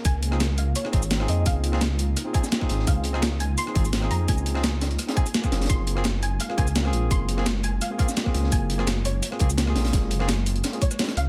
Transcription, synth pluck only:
\new Staff \with { instrumentName = "Synth pluck" } { \time 4/4 \key des \major \tempo 4 = 170 aes''4. f''8 des''4. ees''8 | f''4. r4 aes''4. | f''4. aes''8 c'''4. bes''8 | aes''4. r4 aes''4. |
c'''4. aes''8 f''8 aes''4. | c'''4. aes''8 f''8 f''4. | aes''4. des''2~ des''8~ | des''2~ des''8 des''4 f''8 | }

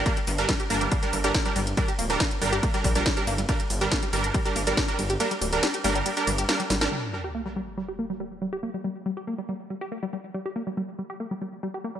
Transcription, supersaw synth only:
\new Staff \with { instrumentName = "Supersaw synth" } { \time 4/4 \key g \minor \tempo 4 = 140 <g d' bes'>16 r8 <g d' bes'>16 r8 <g d' bes'>8. <g d' bes'>16 r16 <g d' bes'>16 r16 <g d' bes'>16 r8 | <g d' bes'>16 r8 <g d' bes'>16 r8 <g d' bes'>8. <g d' bes'>16 r16 <g d' bes'>16 r16 <g d' bes'>16 r8 | <g d' bes'>16 r8 <g d' bes'>16 r8 <g d' bes'>8. <g d' bes'>16 r16 <g d' bes'>16 r16 <g d' bes'>16 r8 | <g d' bes'>16 r8 <g d' bes'>16 r8 <g d' bes'>8. <g d' bes'>16 r8 <g d' bes'>16 r8 <g d' bes'>16 |
r1 | r1 | r1 | }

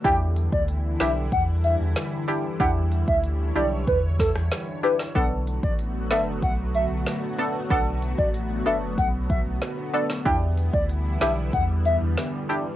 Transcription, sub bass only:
\new Staff \with { instrumentName = "Sub bass" } { \clef bass \time 4/4 \key e \dorian \tempo 4 = 94 e,8. d,8. b,,8 e,8. e,16 r4 | e,8. d,8. b,,8 e,8. e,16 r4 | b,,8. a,,8. fis,,8 b,,8. b,,16 r4 | b,,8. a,,8. fis,,8 b,,8. b,,16 r4 |
e,8. d,8. b,,8 e,8. e,16 r4 | }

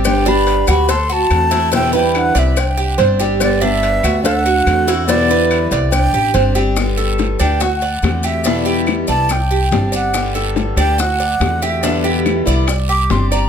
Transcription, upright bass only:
\new Staff \with { instrumentName = "Upright bass" } { \clef bass \time 4/4 \key g \major \tempo 4 = 142 g,,4. d,4. e,4~ | e,4. c,4. g,,4~ | g,,4. d,4. e,4~ | e,4. c,4 a,,8 g,,4~ |
g,,4. d,4. e,4~ | e,4. c,4. g,,4~ | g,,4. d,4. e,4~ | e,4. c,4. g,,4 | }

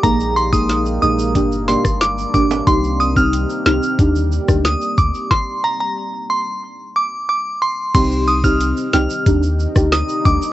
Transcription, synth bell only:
\new Staff \with { instrumentName = "Synth bell" } { \time 4/4 \key c \minor \tempo 4 = 91 bes''16 r16 c'''16 ees'''16 r8 ees'''16 r8. c'''16 r16 d'''16 r16 d'''16 r16 | c'''16 r16 ees'''16 f'''16 r8 f'''16 r4 r16 ees'''16 r16 d'''16 r16 | c'''16 r16 bes''16 bes''16 r8 c'''16 r8. d'''16 r16 d'''16 r16 c'''16 r16 | c'''16 r16 ees'''16 f'''16 r8 f'''16 r4 r16 ees'''16 r16 d'''16 r16 | }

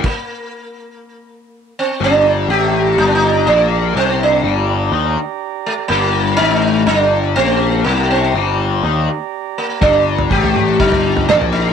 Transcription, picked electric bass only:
\new Staff \with { instrumentName = "Picked electric bass" } { \clef bass \time 4/4 \key g \minor \tempo 4 = 123 r1 | g,,4 a,,4 g,,4 bes,,4 | c,4 g,,4 ees,8 r4. | g,,4 a,,4 g,,4 bes,,4 |
c,4 g,,4 ees,8 r4. | g,,4 a,,4 g,,4 bes,,4 | }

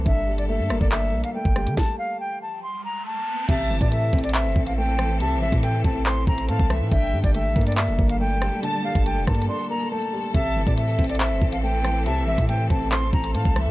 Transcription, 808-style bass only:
\new Staff \with { instrumentName = "808-style bass" } { \clef bass \time 4/4 \key a \phrygian \tempo 4 = 140 g,,4~ g,,16 g,16 g,,16 g,,8. bes,,16 r8 g,,8 d16 | r1 | a,,8 g,,16 a,8. a,,8. g,,16 a,,4. | c,16. a,,16. a,8. a,,4 a,,8 a,16 c,8 a,16 |
g,,8 g,16 g,,8 a,,16 g,8. f,,16 g,,4~ g,,16 r16 | r8. g,,8 f,,16 g,8 r2 | a,,8 g,,16 a,8. a,,8. g,,16 a,,4. | c,16. a,,16. a,8. a,,4 a,,8 a,16 c,8 a,16 | }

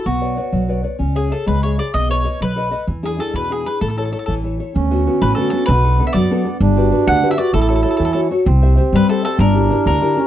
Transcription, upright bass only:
\new Staff \with { instrumentName = "Upright bass" } { \clef bass \time 6/8 \key a \major \tempo 4. = 129 b,,4. b,,4. | cis,4. cis,4. | b,,4. b,,4. | e,4. e,4. |
a,,4. a,,4. | \key d \major d,4. a,,8 r4 | b,,4. fis,8 r4 | g,,4. d,8 r4 |
a,,4. e,8 r4 | c,4. g,8 r4 | g,,4. d,8 r4 | }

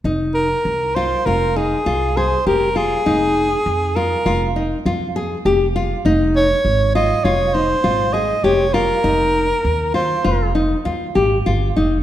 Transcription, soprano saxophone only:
\new Staff \with { instrumentName = "Soprano saxophone" } { \time 5/4 \key aes \major \tempo 4 = 100 r8 bes'4 c''8 bes'8 aes'4 c''8 bes'8 aes'8~ | aes'4. bes'4 r2 r8 | r8 des''4 ees''8 des''8 c''4 ees''8 des''8 bes'8~ | bes'4. c''4 r2 r8 | }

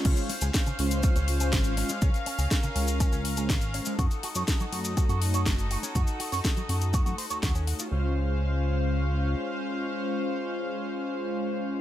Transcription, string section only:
\new Staff \with { instrumentName = "String section" } { \time 4/4 \key des \major \tempo 4 = 122 << { <des' f''>1~ | <des' f''>1 | <ees' a'>1~ | <ees' a'>1 |
<des' c'' f''>1~ | <des' c'' f''>1 | } \\ { c''1 | bes'1 | ges'1~ | ges'1 |
r1 | r1 | } >> }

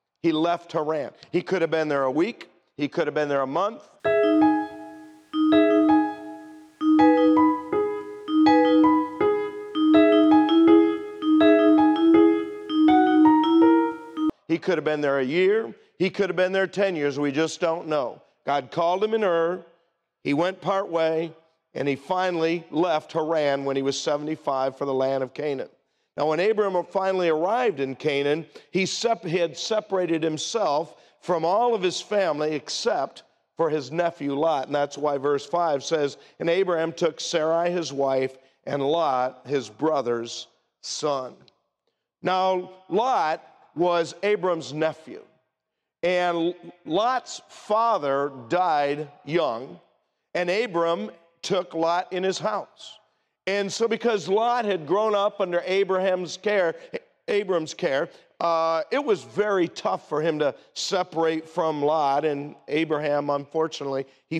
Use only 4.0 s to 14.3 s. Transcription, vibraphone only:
\new Staff \with { instrumentName = "Vibraphone" } { \time 4/4 \key e \lydian \tempo 4 = 163 gis'8 dis'8 r2 r8 dis'8 | gis'8 dis'8 r2 r8 dis'8 | b'8 dis'8 r2 r8 dis'8 | b'8 dis'8 r2 r8 dis'8 |
gis'8 dis'8 r8 e'8 r4. dis'8 | gis'8 dis'8 r8 e'8 r4. dis'8 | fis'8 dis'8 r8 e'8 r4. dis'8 | }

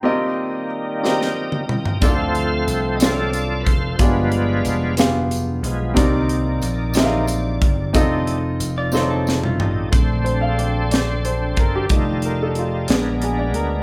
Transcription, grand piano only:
<<
  \new Staff \with { instrumentName = "Grand piano" } { \time 6/8 \key bes \major \tempo 4. = 61 << { g''16 r2 r8. | r2. | r2. | r2. |
r2. | r8 c''16 f''16 d''8 d''8 c''8 bes'16 g'16~ | g'8 bes'16 a'16 f'8 r8 aes'16 d''16 bes'8 | } \\ { <c' f' g' bes' ees''>4 r8 <c' f' g' bes' c''>4 r8 | <c' d' ees' f' a' d''>4 r8 <c' d' f' a' des'' d''>4 r8 | <b f' g' aes' d''>4 r8 <b f' g' aes' f''>4 r8 | <c' ees' g' bes' d''>4 r8 <c' ees' g' bes' e'' f''>4 r8 |
<c' ees' f' a' ees''>4 r8 <c' ees' f' a' des'' d''>4 r8 | r2. | r2. | } >> }
  \new Staff \with { instrumentName = "Grand piano" } { \time 6/8 \key bes \major r2. | d4. r4. | g,4. r4. | c4. r4. |
r2. | <a c' d'>2. | <g a ees'>4. <aes ces' d'>8 r4 | }
>>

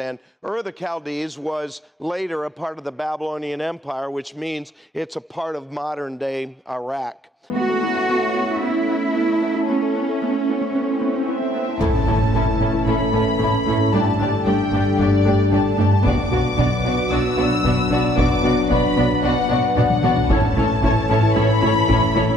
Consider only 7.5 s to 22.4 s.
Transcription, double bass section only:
\new Staff \with { instrumentName = "Double bass section" } { \clef bass \time 4/4 \key a \mixolydian \tempo 4 = 113 r1 | r1 | a,,8 a,,8 a,,8 a,,8 a,,8 a,,8 a,,8 a,,8 | g,,8 g,,8 g,,8 g,,8 g,,8 g,,8 g,,8 g,,8 |
b,,8 b,,8 b,,8 b,,8 b,,8 b,,8 b,,8 b,,8 | b,,8 b,,8 b,,8 b,,8 b,,8 b,,8 b,,8 b,,8 | a,,8 a,,8 a,,8 a,,8 a,,8 a,,8 a,,8 a,,8 | }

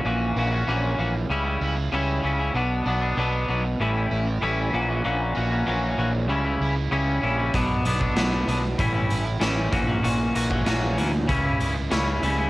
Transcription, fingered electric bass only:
\new Staff \with { instrumentName = "Fingered electric bass" } { \clef bass \time 4/4 \key fis \phrygian \tempo 4 = 96 ais,,8 ais,,8 ais,,8 ais,,8 cis,8 cis,8 cis,8 cis,8 | b,,8 b,,8 b,,8 b,,8 a,,8 a,,8 a,,8 ais,,8 | ais,,8 ais,,8 ais,,8 ais,,8 cis,8 cis,8 cis,8 ais,,8 | b,,8 b,,8 b,,8 b,,8 a,,8 a,,8 a,,8 ais,,8 |
ais,,8 ais,,8 ais,,8 d,8 cis,8 cis,8 cis,8 cis,8 | }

